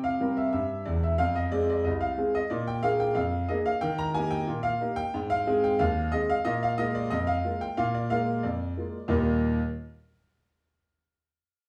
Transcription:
0.00 0.16 C3 medium
0.00 0.37 F5 medium
0.20 0.39 G3 medium
0.20 0.39 C4 medium
0.20 0.39 A#4 medium
0.37 0.51 E5 medium
0.53 0.81 G2 medium
0.53 0.86 E5 medium
0.85 1.13 E1 medium
0.85 1.13 E2 medium
0.85 1.02 D5 medium
1.03 1.20 E5 medium
1.18 1.47 F2 medium
1.18 1.35 F5 loud
1.35 1.52 D#5 medium
1.52 1.70 G#3 medium
1.52 1.71 C4 medium
1.52 1.71 G#4 medium
1.52 1.68 D5 loud
1.70 1.86 D5 medium
1.84 2.13 C2 medium
1.84 2.01 D#5 medium
2.01 2.34 F5 medium
2.18 2.36 G#3 medium
2.18 2.36 C4 medium
2.18 2.36 G#4 medium
2.35 2.51 D#5 medium
2.50 2.79 A#2 medium
2.50 2.67 D5 medium
2.67 2.84 G5 loud
2.83 3.01 A#3 medium
2.83 3.02 D4 medium
2.83 3.02 G#4 medium
2.83 3.00 F5 loud
3.00 3.16 G5 loud
3.15 3.44 F2 medium
3.15 3.48 F5 loud
3.48 3.67 A#3 medium
3.48 3.68 D4 medium
3.48 3.68 G#4 medium
3.48 3.65 D#5 medium
3.66 3.82 F5 loud
3.81 4.10 D#3 loud
3.81 3.98 G5 loud
3.98 4.15 A#5 loud
4.14 4.33 A#3 medium
4.14 4.33 D#4 medium
4.14 4.34 G4 medium
4.14 4.31 G#5 loud
4.31 4.64 G5 loud
4.47 4.75 A#2 medium
4.63 4.96 F5 loud
4.81 4.99 A#3 soft
4.81 4.99 D#4 medium
4.81 4.99 G4 medium
4.96 5.29 G5 loud
5.14 5.42 G#2 medium
5.30 5.63 F5 loud
5.47 5.65 G#3 medium
5.47 5.65 C4 medium
5.47 5.65 G#4 medium
5.64 5.80 G5 loud
5.79 6.07 D#2 medium
5.79 6.12 F5 loud
6.12 6.30 G#3 medium
6.12 6.31 C4 medium
6.12 6.31 G#4 medium
6.12 6.29 D#5 loud
6.30 6.46 F5 loud
6.45 6.73 A#2 loud
6.45 6.61 D#5 loud
6.63 6.79 F5 loud
6.78 6.96 G#3 medium
6.78 6.97 A#3 medium
6.78 6.97 F4 medium
6.78 6.95 D#5 loud
6.95 7.11 D5 loud
7.10 7.39 F2 medium
7.10 7.27 D#5 loud
7.27 7.60 F5 loud
7.44 7.62 G#3 medium
7.44 7.63 A#3 soft
7.44 7.63 F4 medium
7.61 7.77 G5 loud
7.77 8.06 A#2 loud
7.77 7.94 F5 loud
7.94 8.11 D5 medium
8.10 8.29 G#3 medium
8.10 8.29 A#3 medium
8.10 8.30 F4 medium
8.10 8.43 F5 loud
8.43 8.72 F2 medium
8.43 9.10 D5 medium
8.77 8.95 G#3 soft
8.77 8.96 A#3 soft
8.77 8.96 F4 soft
9.08 9.46 D#2 loud
9.08 9.46 A#2 medium
9.08 9.46 G3 medium
9.08 9.46 A#3 medium
9.08 9.46 D#4 medium
9.08 9.47 G4 medium
9.08 9.46 D#5 medium

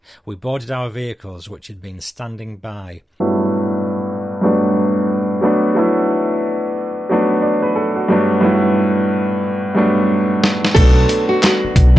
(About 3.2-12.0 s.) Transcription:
3.20 4.41 G2 medium
3.20 4.42 F#3 medium
3.20 4.43 A3 medium
3.20 4.44 B3 medium
3.20 4.45 D4 medium
3.20 4.06 E4 medium
4.41 5.14 G2 medium
4.41 5.14 F#3 medium
4.41 5.15 A3 medium
4.41 5.15 B3 medium
4.41 5.16 D4 medium
5.41 5.68 F#3 medium
5.41 5.69 A3 medium
5.41 5.69 B3 medium
5.41 5.70 D4 medium
5.75 6.71 F#3 medium
5.75 6.72 A3 medium
5.75 6.72 B3 medium
5.75 6.73 E4 medium
7.09 7.81 F#3 medium
7.09 7.82 A3 medium
7.09 7.82 B3 medium
7.09 7.83 D4 medium
7.42 7.62 D5 medium
7.62 7.75 B4 medium
7.76 7.96 A4 medium
7.96 8.28 F#4 medium
8.08 8.35 G2 medium
8.08 8.35 F#3 medium
8.08 8.36 A3 medium
8.08 8.36 B3 medium
8.08 8.37 D4 medium
8.41 9.37 G2 medium
8.41 9.38 F#3 medium
8.41 9.38 A3 medium
8.41 9.39 B3 medium
8.41 9.39 E4 medium
9.75 10.47 G2 medium
9.75 10.48 F#3 medium
9.75 10.48 A3 medium
9.75 10.49 B3 medium
9.75 10.49 D4 medium
10.44 snare medium
10.65 snare medium
10.74 11.03 B1 loud
10.74 11.71 F#3 medium
10.74 11.71 A3 medium
10.74 11.72 B3 medium
10.74 11.73 D4 medium
10.74 11.26 A4 loud
10.74 kick loud
10.74 closed hi-hat medium
10.74 crash medium
11.09 closed hi-hat medium
11.29 11.41 F#4 medium
11.43 11.94 F#4 medium
11.43 snare loud
11.43 clap medium
11.43 closed hi-hat medium
11.64 muted upright bass stroke soft
11.76 11.98 B1 medium
11.76 kick medium
11.76 closed hi-hat medium

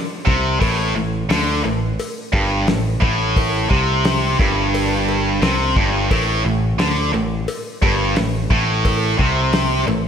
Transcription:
0.26 0.59 C2 medium
0.26 0.60 C3 medium
0.26 kick loud
0.60 0.93 A1 medium
0.60 0.94 A2 loud
0.60 kick medium
0.60 open hi-hat soft
0.60 cowbell medium
0.96 1.28 A1 medium
0.96 1.23 A2 medium
1.30 1.62 D2 loud
1.30 1.63 D3 loud
1.30 snare loud
1.30 open hi-hat medium
1.64 1.97 A1 medium
1.64 1.92 A2 medium
1.64 cowbell medium
1.99 open hi-hat medium
1.99 cowbell medium
2.33 2.65 G1 medium
2.33 2.66 G2 loud
2.33 kick loud
2.33 cowbell medium
2.67 3.00 A1 medium
2.67 2.95 A2 medium
2.67 snare loud
2.67 open hi-hat medium
2.67 cowbell medium
3.01 3.67 A1 loud
3.01 3.69 A2 loud
3.01 kick loud
3.36 kick loud
3.36 open hi-hat medium
3.36 cowbell medium
3.70 4.35 C2 medium
3.70 4.38 C3 medium
3.70 kick medium
4.05 snare loud
4.05 open hi-hat medium
4.38 5.38 G1 medium
4.38 5.41 G2 medium
4.38 kick loud
4.38 cowbell medium
4.74 open hi-hat medium
4.74 cowbell medium
5.09 cowbell medium
5.42 5.74 C2 medium
5.42 5.75 C3 loud
5.42 snare loud
5.42 open hi-hat soft
5.42 cowbell medium
5.76 6.08 G1 loud
5.76 6.10 G2 medium
5.76 kick loud
6.10 6.43 A1 medium
6.10 6.43 A2 loud
6.10 kick medium
6.10 open hi-hat soft
6.10 cowbell loud
6.45 6.77 A1 medium
6.45 6.72 A2 medium
6.79 7.11 D2 medium
6.79 7.12 D3 loud
6.79 snare loud
6.79 open hi-hat medium
7.13 7.46 A1 medium
7.13 7.41 A2 medium
7.13 cowbell medium
7.48 open hi-hat medium
7.48 cowbell loud
7.82 8.14 G1 loud
7.82 8.15 G2 loud
7.82 kick loud
7.82 cowbell medium
8.16 8.49 A1 medium
8.16 8.44 A2 medium
8.16 snare loud
8.16 open hi-hat medium
8.16 cowbell medium
8.50 9.15 A1 loud
8.50 9.18 A2 loud
8.50 kick loud
8.85 kick medium
8.85 open hi-hat medium
8.85 cowbell loud
9.19 9.84 C2 medium
9.19 9.86 C3 medium
9.19 kick medium
9.53 snare loud
9.53 open hi-hat medium
9.87 10.07 A1 medium
9.87 10.07 A2 medium
9.87 cowbell medium

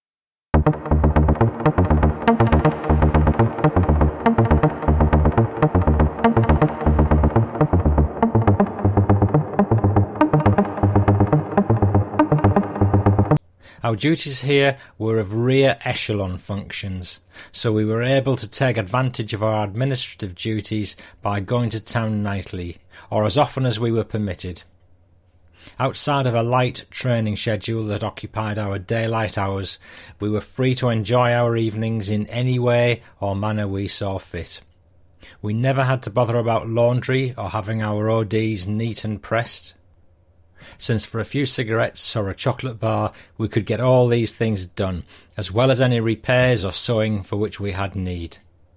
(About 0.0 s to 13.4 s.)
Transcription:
0.54 0.62 D#2 medium
0.66 0.71 D#3 medium
0.91 1.02 D#2 medium
1.04 1.11 D#2 medium
1.16 1.27 D#2 medium
1.28 1.33 D#2 medium
1.41 1.48 A#2 medium
1.66 1.70 D#3 medium
1.78 1.86 F#2 medium
1.90 2.02 D#2 medium
2.03 2.10 D#2 medium
2.28 2.35 A#3 medium
2.40 2.48 A#2 medium
2.52 2.60 D#2 medium
2.65 2.69 D#3 medium
2.90 3.01 D#2 medium
3.02 3.10 D#2 medium
3.14 3.26 D#2 medium
3.27 3.31 D#2 medium
3.39 3.47 A#2 medium
3.64 3.69 D#3 medium
3.76 3.84 F#2 medium
3.89 4.00 D#2 medium
4.01 4.09 D#2 medium
4.26 4.33 A#3 medium
4.38 4.46 A#2 medium
4.51 4.58 D#2 medium
4.63 4.68 D#3 medium
4.88 4.99 D#2 medium
5.00 5.08 D#2 medium
5.13 5.24 D#2 medium
5.25 5.30 D#2 medium
5.38 5.45 A#2 medium
5.62 5.67 D#3 medium
5.75 5.82 F#2 medium
5.87 5.98 D#2 medium
6.00 6.07 D#2 medium
6.24 6.32 A#3 medium
6.37 6.44 A#2 medium
6.49 6.57 D#2 medium
6.62 6.66 D#3 medium
6.86 6.98 D#2 medium
6.99 7.06 D#2 medium
7.11 7.22 D#2 medium
7.23 7.28 D#2 medium
7.36 7.43 A#2 medium
7.61 7.65 D#3 medium
7.73 7.81 F#2 medium
7.85 7.97 D#2 medium
7.98 8.05 D#2 medium
8.22 8.30 A#3 medium
8.35 8.42 A#2 medium
8.47 8.55 G#2 medium
8.60 8.64 G#3 medium
8.85 8.96 G#2 medium
8.97 9.05 G#2 medium
9.09 9.21 G#2 medium
9.22 9.26 G#2 medium
9.34 9.42 D#3 medium
9.59 9.64 G#3 medium
9.71 9.79 A#2 medium
9.84 9.95 G#2 medium
9.96 10.04 G#2 medium
10.21 10.29 D#4 medium
10.33 10.41 D#3 medium
10.46 10.53 G#2 medium
10.58 10.63 G#3 medium
10.83 10.94 G#2 medium
10.95 11.03 G#2 medium
11.08 11.19 G#2 medium
11.20 11.25 G#2 medium
11.33 11.40 D#3 medium
11.57 11.62 G#3 medium
11.70 11.77 A#2 medium
11.82 11.93 G#2 medium
11.94 12.02 G#2 medium
12.19 12.27 D#4 medium
12.32 12.39 D#3 medium
12.44 12.52 G#2 loud
12.56 12.61 G#3 medium
12.81 12.93 G#2 medium
12.94 13.01 G#2 medium
13.06 13.17 G#2 medium
13.19 13.23 G#2 medium
13.31 13.37 D#3 medium

